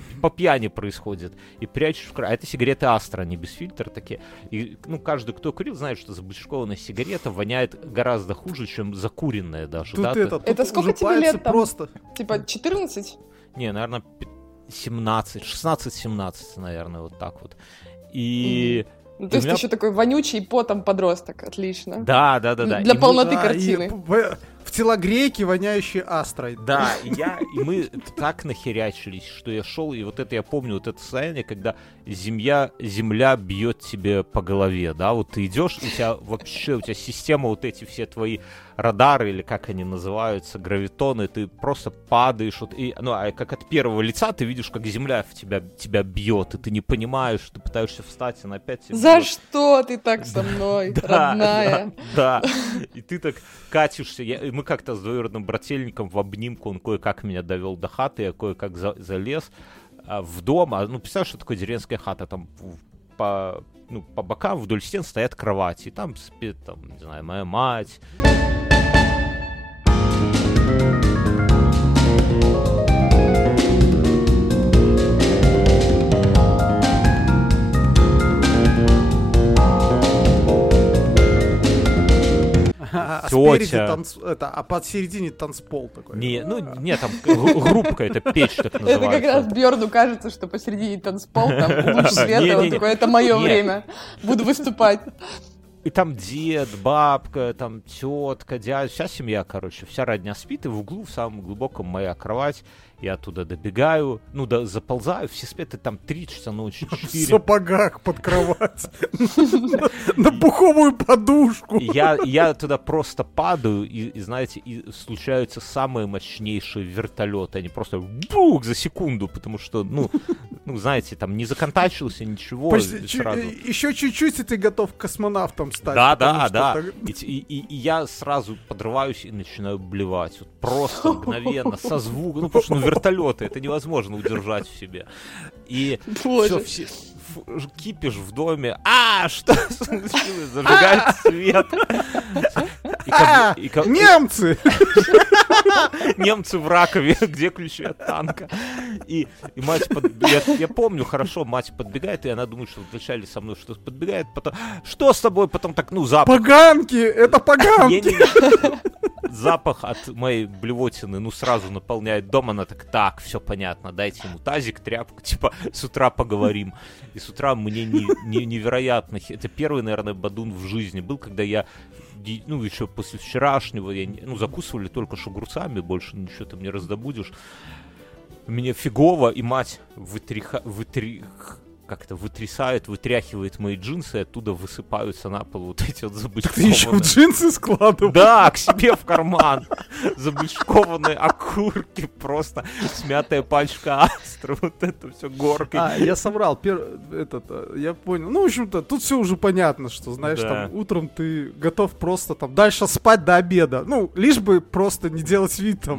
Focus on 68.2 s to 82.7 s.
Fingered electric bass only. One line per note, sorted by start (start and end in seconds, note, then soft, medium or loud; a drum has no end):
68.25 68.33 D2 loud
68.71 68.79 D2 medium
68.94 69.03 D2 loud
69.87 70.08 G#2 medium
70.21 70.32 G#2 medium
70.45 70.66 G#2 medium
70.67 70.88 C3 medium
71.03 71.13 G#2 medium
71.25 71.46 G#2 medium
71.49 71.70 C#2 medium
71.83 72.04 C#2 medium
72.06 72.17 A#2 medium
72.30 72.51 A#2 medium
72.53 muted fingered electric bass stroke soft
72.65 72.75 G#1 medium
72.88 73.09 C2 medium
73.11 73.32 B1 loud
73.45 73.56 B2 medium
73.69 73.90 B1 medium
73.92 74.13 D#2 medium
74.27 74.38 B1 medium
74.51 74.71 B1 medium
74.73 74.94 A#1 medium
75.08 75.29 A#1 medium
75.31 75.41 G2 medium
75.54 75.75 G2 medium
75.77 muted fingered electric bass stroke soft
75.89 75.99 F2 medium
76.12 76.33 G2 medium
76.35 76.56 G#1 medium
76.69 76.80 G#2 medium
76.93 77.13 G#1 medium
77.16 77.37 C2 medium
77.51 77.61 G#1 medium
77.73 77.94 C2 medium
77.96 78.17 C#2 loud
78.30 78.51 C#2 medium
78.53 78.64 A#2 medium
78.77 78.98 A#2 medium
79.00 muted fingered electric bass stroke soft
79.11 79.22 G#1 medium
79.34 79.55 A#2 medium
79.57 79.77 B1 loud
79.90 80.01 B2 loud
80.13 80.34 B1 medium
80.36 80.57 D#2 medium
80.71 80.82 B1 medium
80.93 81.14 A#1 medium
81.17 81.38 G#1 loud
81.51 81.72 G#1 medium
81.74 81.85 F2 medium
81.97 82.17 F2 medium
82.20 muted fingered electric bass stroke soft
82.31 82.41 D#2 medium
82.54 82.72 F2 medium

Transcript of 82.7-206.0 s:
а, тетя. танц... это, а посередине танцпол такой. Не, ну, не, там группка, это печь так называется. Это как раз Бьорну кажется, что посередине танцпол, там луч света, он такой, это мое время, буду выступать. И там дед, бабка, там тетка, дядя, вся семья, короче, вся родня спит, и в углу, в самом глубоком моя кровать. Я туда добегаю, ну да, заползаю, все спят, и там 3 часа ночи, В 4. сапогах под кровать. На пуховую подушку. Я, туда просто падаю, и, знаете, и случаются самые мощнейшие вертолеты. Они просто бух за секунду, потому что, ну, ну, знаете, там не законтачился ничего. Еще чуть-чуть, и ты готов космонавтом стать. Да, да, да. И, я сразу подрываюсь и начинаю блевать. Просто мгновенно, со звуком. Ну, потому что ну, вертолеты, это невозможно удержать в себе. И все, все, кипиш в доме. А, что случилось? Зажигает свет. А, немцы! немцы в ракове, где ключи от танка. И, и мать под... я, я помню хорошо, мать подбегает, и она думает, что вначале со мной что-то подбегает, потом, что с тобой, потом так, ну, запах. Поганки! Это поганки! Запах от моей блевотины, ну, сразу наполняет дом, она так, так, все понятно, дайте ему тазик, тряпку, типа, с утра поговорим. И с утра мне не, не- невероятно, это первый, наверное, бадун в жизни был, когда я ну, еще после вчерашнего, я, ну, закусывали только что огурцами, больше ничего там не раздобудешь. Мне фигово, и мать вытриха, вытрих, как-то вытрясает, вытряхивает мои джинсы, и оттуда высыпаются на пол вот эти вот Ты еще в забычкованные. джинсы складывал? Да, к себе в карман. Забычкованные окурки, просто смятая пачка астра, вот это все горкой. А, я соврал. Пер... Этот, э, я понял. Ну, в общем-то, тут все уже понятно, что, знаешь, Да. там утром ты готов просто там дальше спать до обеда. Ну, лишь бы просто не делать вид там.